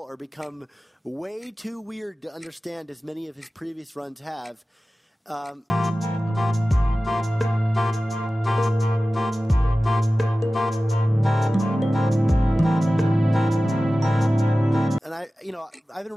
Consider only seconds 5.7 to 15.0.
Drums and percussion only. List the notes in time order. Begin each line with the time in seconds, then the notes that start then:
5.84 shaker
6.01 shaker
6.54 shaker
6.71 kick, shaker
7.24 shaker
7.41 cross-stick, shaker
7.93 shaker
8.10 shaker
8.63 shaker
8.80 shaker
9.33 shaker
9.50 kick, shaker
10.02 shaker
10.20 cross-stick, shaker
10.72 shaker
10.90 shaker
11.42 shaker
11.59 shaker
12.12 shaker
12.29 kick, shaker
12.82 shaker
12.99 cross-stick, shaker
13.51 shaker
13.69 shaker
14.21 shaker
14.39 shaker
14.91 shaker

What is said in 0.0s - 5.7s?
or become way too weird to understand as many of his previous runs have. Um,